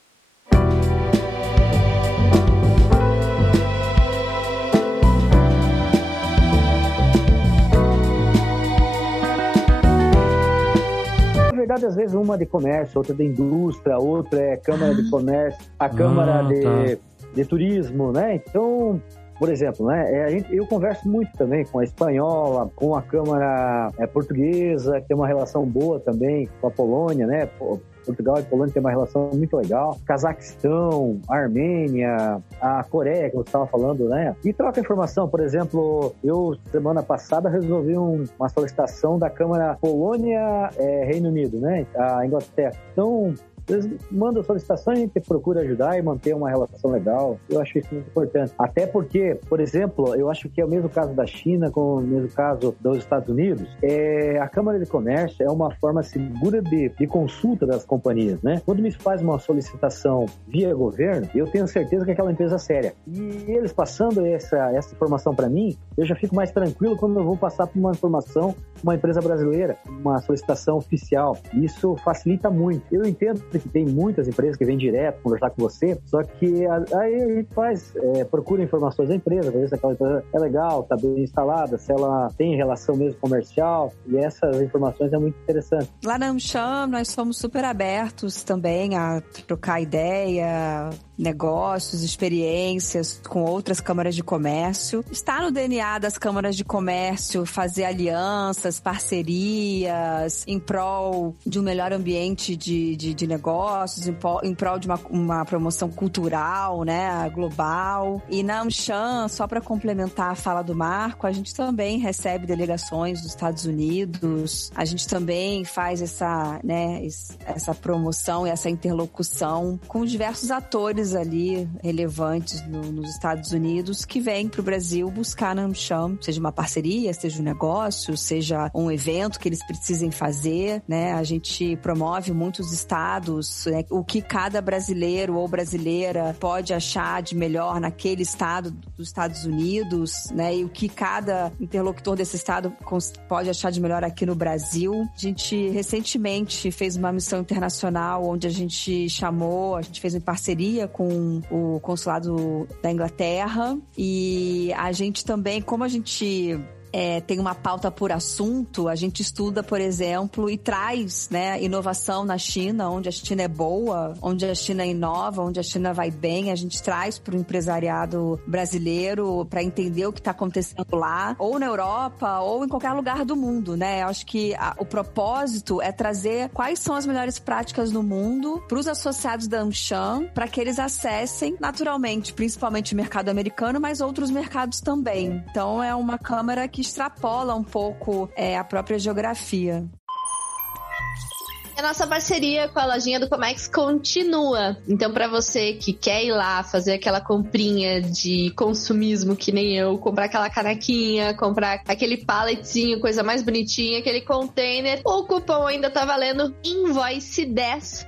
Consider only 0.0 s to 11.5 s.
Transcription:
0.51 0.90 E1 medium
0.51 2.29 G3 medium
0.51 2.88 B3 medium
0.51 2.29 E4 medium
0.51 2.30 F#4 medium
0.51 2.88 G4 medium
0.51 2.88 D5 medium
0.51 2.30 D5 medium
0.51 kick loud
0.51 closed hi-hat medium
0.70 snare soft
0.82 closed hi-hat medium
0.99 1.10 A1 soft
1.13 snare medium
1.13 closed hi-hat medium
1.43 1.54 A1 soft
1.43 closed hi-hat medium
1.57 1.70 A1 medium
1.57 kick medium
1.73 1.98 G1 medium
1.73 closed hi-hat medium
2.03 closed hi-hat medium
2.18 2.30 F#1 medium
2.31 2.92 G3 soft
2.31 2.92 E4 soft
2.31 2.92 F#4 soft
2.31 2.93 D5 soft
2.31 snare loud
2.31 closed hi-hat medium
2.47 2.60 G1 medium
2.47 kick medium
2.63 2.88 G#1 medium
2.63 open hi-hat medium
2.78 kick medium
2.78 snare soft
2.90 3.18 A1 medium
2.90 4.68 A3 medium
2.90 4.69 C4 medium
2.90 5.29 C4 medium
2.90 4.69 G4 medium
2.90 2.99 A#4 medium
2.90 5.29 B4 medium
2.90 5.29 E5 medium
2.90 kick loud
2.90 closed hi-hat medium
3.00 4.73 B4 medium
3.22 closed hi-hat medium
3.39 4.54 G1 medium
3.53 snare medium
3.53 closed hi-hat medium
3.83 closed hi-hat medium
3.97 kick medium
4.13 closed hi-hat medium
4.44 closed hi-hat medium
4.72 5.33 A3 soft
4.72 5.33 C4 soft
4.72 5.33 G4 soft
4.72 4.80 A4 soft
4.72 5.01 E5 medium
4.72 snare medium
4.72 closed hi-hat medium
4.81 5.32 B4 medium
5.03 5.28 B1 medium
5.03 5.31 B5 medium
5.03 kick medium
5.03 open hi-hat medium
5.18 snare soft
5.31 5.70 C2 loud
5.31 7.68 F#3 medium
5.31 7.69 D4 medium
5.31 7.69 E4 medium
5.31 7.70 B4 medium
5.31 7.69 D5 medium
5.31 7.69 G5 medium
5.31 kick loud
5.31 closed hi-hat medium
5.49 snare soft
5.62 closed hi-hat medium
5.79 5.90 E2 soft
5.93 snare medium
5.93 closed hi-hat medium
6.23 6.34 E2 soft
6.23 closed hi-hat medium
6.38 6.51 E2 medium
6.38 kick medium
6.53 6.78 D2 medium
6.53 closed hi-hat medium
6.84 closed hi-hat medium
6.99 7.11 C2 medium
7.13 snare loud
7.13 closed hi-hat medium
7.28 7.41 D2 medium
7.28 kick medium
7.43 7.68 A#1 medium
7.43 open hi-hat medium
7.58 kick medium
7.71 7.98 B1 medium
7.71 10.09 A3 medium
7.71 10.09 D#4 medium
7.71 10.10 F#4 medium
7.71 10.09 B4 medium
7.71 10.11 B4 medium
7.71 10.09 F#5 medium
7.71 kick loud
7.71 closed hi-hat medium
7.91 snare soft
8.03 closed hi-hat medium
8.18 9.34 A1 medium
8.34 snare medium
8.34 closed hi-hat medium
8.64 closed hi-hat medium
8.78 kick medium
8.93 closed hi-hat medium
9.23 9.38 B3 soft
9.23 9.38 D#4 medium
9.23 closed hi-hat medium
9.38 9.67 D#4 medium
9.38 9.67 F#4 medium
9.54 snare medium
9.54 closed hi-hat medium
9.68 9.83 B3 medium
9.68 9.83 D#4 medium
9.68 kick medium
9.83 10.09 D#2 medium
9.83 9.98 D#4 medium
9.83 9.98 F#4 medium
9.83 10.16 F#4 medium
9.83 kick medium
9.83 open hi-hat medium
9.99 10.28 F#4 soft
9.99 10.28 A4 medium
9.99 snare soft
10.12 10.51 E1 medium
10.12 11.51 G3 medium
10.12 11.51 E4 medium
10.12 11.51 G4 medium
10.12 11.04 B4 medium
10.12 11.51 D5 medium
10.12 11.51 G5 medium
10.12 kick loud
10.12 crash medium
10.29 snare soft
10.29 closed hi-hat soft
10.42 closed hi-hat medium
10.58 10.71 A1 soft
10.58 closed hi-hat soft
10.75 snare medium
10.89 closed hi-hat soft
11.05 11.16 A1 soft
11.05 closed hi-hat medium
11.19 11.31 A1 medium
11.19 kick medium
11.19 closed hi-hat soft
11.34 11.51 G1 medium
11.34 11.51 D5 medium
11.34 closed hi-hat medium

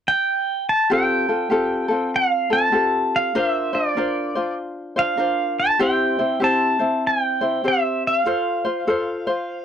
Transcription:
0.08 0.69 G5 medium
0.69 0.92 A5 medium
0.90 1.29 C4 medium
0.90 1.28 F4 medium
0.90 1.29 G4 medium
0.90 1.27 A4 medium
0.90 2.11 G5 medium
1.28 1.49 C4 soft
1.28 1.50 F4 soft
1.28 1.50 A4 soft
1.50 1.90 C4 soft
1.50 1.89 F4 medium
1.50 1.90 G4 medium
1.50 1.87 A4 medium
1.88 2.52 C4 soft
1.88 2.51 F4 soft
1.88 2.49 A4 medium
2.16 2.55 F5 medium
2.50 2.71 C4 soft
2.50 2.72 F4 soft
2.50 2.73 A4 soft
2.50 3.16 A5 loud
2.72 3.35 C4 medium
2.72 3.35 F4 soft
2.72 3.35 G4 medium
2.72 3.35 A4 medium
3.16 3.38 F5 medium
3.35 3.74 D4 medium
3.35 3.73 F4 medium
3.35 3.74 A#4 medium
3.35 3.72 C5 medium
3.35 3.77 E5 medium
3.73 3.96 D4 soft
3.73 3.97 F4 soft
3.73 3.96 C5 medium
3.73 4.54 D5 medium
3.97 4.36 D4 medium
3.97 4.36 F4 medium
3.97 4.36 A#4 medium
3.97 4.34 C5 medium
4.35 4.97 D4 soft
4.35 4.96 F4 soft
4.35 4.96 C5 soft
4.96 5.17 D4 soft
4.96 5.18 F4 soft
4.96 5.18 C5 soft
4.96 5.61 F5 medium
5.17 5.80 D4 medium
5.17 5.80 F4 medium
5.17 5.79 A#4 medium
5.17 5.80 C5 medium
5.60 5.82 A5 medium
5.79 6.19 C4 medium
5.79 6.18 E4 medium
5.79 6.19 G4 medium
5.79 6.17 C5 medium
5.79 6.44 G5 medium
6.19 6.40 C4 soft
6.19 6.40 E4 soft
6.19 6.41 C5 soft
6.40 6.80 C4 medium
6.40 6.79 E4 medium
6.40 6.79 G4 medium
6.40 6.78 C5 medium
6.40 7.06 A5 medium
6.79 7.42 C4 soft
6.79 7.42 E4 soft
6.79 7.41 C5 soft
7.07 7.68 G5 medium
7.41 7.63 C4 soft
7.41 7.63 E4 soft
7.41 7.64 C5 soft
7.64 8.26 C4 medium
7.64 8.25 G4 soft
7.64 8.27 C5 medium
7.68 8.03 E5 medium
8.07 9.64 F5 medium
8.26 8.65 F4 medium
8.26 8.65 A4 medium
8.26 8.63 C5 medium
8.65 8.87 F4 soft
8.65 8.87 C5 medium
8.87 9.27 F4 medium
8.87 9.27 A4 medium
8.87 9.26 C5 medium
9.27 9.64 F4 soft
9.27 9.64 C5 medium

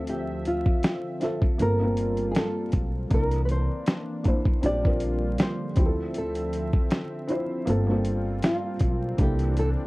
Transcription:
0.00 0.63 D2 loud
0.00 1.56 D3 medium
0.00 1.56 F3 medium
0.00 0.91 C4 medium
0.00 1.57 C4 medium
0.00 0.93 F4 medium
0.00 0.93 A4 medium
0.00 0.92 E5 medium
0.00 1.57 E5 medium
0.07 0.44 G4 medium
0.07 closed hi-hat medium
0.45 1.56 F4 medium
0.45 closed hi-hat medium
0.66 kick medium
0.83 finger snap medium
0.83 snare loud
0.83 closed hi-hat medium
1.20 1.57 C4 medium
1.20 1.58 F4 medium
1.20 1.58 E5 medium
1.20 snare soft
1.20 closed hi-hat medium
1.24 1.59 A4 medium
1.42 kick medium
1.58 2.32 G1 loud
1.58 3.10 G3 medium
1.58 1.76 A#3 medium
1.58 3.10 A#3 medium
1.58 1.77 C4 medium
1.58 4.60 C4 medium
1.58 3.10 F4 medium
1.58 1.77 F4 medium
1.58 2.31 A#4 loud
1.58 closed hi-hat medium
1.63 1.78 A4 medium
1.80 2.63 A#3 medium
1.80 2.63 C4 medium
1.80 2.64 F4 medium
1.84 2.65 A#4 medium
1.97 closed hi-hat medium
2.17 closed hi-hat soft
2.31 2.36 G#4 medium
2.31 closed hi-hat medium
2.36 3.14 A4 medium
2.36 finger snap medium
2.36 snare loud
2.72 3.08 B1 medium
2.72 kick loud
2.72 closed hi-hat medium
3.10 3.66 C2 loud
3.10 4.62 E3 medium
3.10 3.83 A#3 medium
3.10 4.62 A#3 medium
3.10 3.83 D4 medium
3.10 4.62 D4 medium
3.10 3.84 E4 medium
3.10 kick loud
3.10 closed hi-hat medium
3.14 3.45 A#4 medium
3.14 3.85 A#4 medium
3.31 closed hi-hat medium
3.45 3.50 B4 medium
3.45 closed hi-hat medium
3.51 4.65 C5 medium
3.86 finger snap medium
3.86 snare loud
3.86 closed hi-hat medium
4.24 4.60 A#3 medium
4.24 4.61 D4 medium
4.24 4.62 E4 medium
4.24 kick medium
4.24 closed hi-hat medium
4.28 4.63 C5 medium
4.45 kick loud
4.61 5.35 A#1 loud
4.61 7.64 D3 medium
4.61 7.64 F3 medium
4.61 5.76 G3 medium
4.61 5.76 A#3 medium
4.61 4.79 C4 medium
4.61 4.80 D4 medium
4.61 5.76 F4 medium
4.61 4.81 F4 medium
4.61 closed hi-hat medium
4.66 4.81 G4 medium
4.66 5.41 D5 loud
4.83 5.66 C4 medium
4.83 5.67 D4 medium
4.83 5.68 F4 medium
4.83 kick medium
4.87 5.69 A#4 medium
5.00 closed hi-hat medium
5.38 6.12 C5 medium
5.38 finger snap medium
5.38 snare loud
5.38 closed hi-hat medium
5.75 6.70 D2 medium
5.75 6.99 C4 medium
5.75 7.65 C4 medium
5.75 6.99 E4 medium
5.75 7.00 F4 medium
5.75 7.65 E5 medium
5.75 kick loud
5.75 closed hi-hat medium
5.79 5.86 G4 medium
5.86 7.04 A4 medium
6.14 6.88 A4 medium
6.14 closed hi-hat medium
6.35 closed hi-hat medium
6.53 closed hi-hat medium
6.73 kick medium
6.91 finger snap medium
6.91 snare loud
6.91 closed hi-hat medium
7.27 7.64 C4 medium
7.27 7.65 E4 medium
7.27 7.66 F4 medium
7.27 closed hi-hat medium
7.32 7.66 C5 loud
7.65 8.39 G1 loud
7.65 9.17 G3 medium
7.65 7.83 A#3 medium
7.65 9.87 A#3 medium
7.65 7.84 C4 medium
7.65 9.87 C4 medium
7.65 9.17 F4 medium
7.65 7.84 F4 medium
7.65 closed hi-hat medium
7.70 7.85 A4 loud
7.87 8.70 A#3 medium
7.87 8.71 C4 medium
7.87 8.72 F4 medium
7.91 8.72 A4 medium
8.05 closed hi-hat medium
8.42 9.21 F4 medium
8.42 finger snap medium
8.42 snare loud
8.42 closed hi-hat medium
8.79 9.16 B1 medium
8.79 kick loud
8.79 closed hi-hat medium
9.18 9.74 C2 loud
9.18 9.87 E3 medium
9.18 9.87 A#3 medium
9.18 9.87 D4 medium
9.18 9.87 E4 medium
9.18 9.59 G4 loud
9.18 kick loud
9.18 closed hi-hat medium
9.22 9.87 A4 medium
9.39 closed hi-hat soft
9.57 9.69 A4 medium
9.57 closed hi-hat medium

